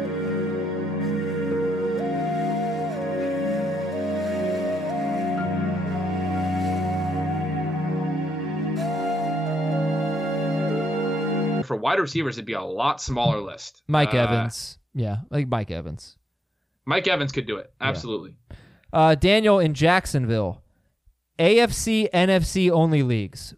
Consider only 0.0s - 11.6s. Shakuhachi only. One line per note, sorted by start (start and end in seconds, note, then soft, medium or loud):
0.05 0.75 A#4 medium
1.02 2.01 A#4 medium
1.99 2.98 F5 loud
2.96 3.94 C#5 loud
3.93 4.91 D#5 loud
4.90 5.60 F5 loud
5.88 8.25 F#5 loud
8.77 9.48 F5 loud
9.47 9.74 D#5 medium
9.72 10.71 C#5 loud
10.69 10.81 A4 medium
10.81 11.62 A#4 medium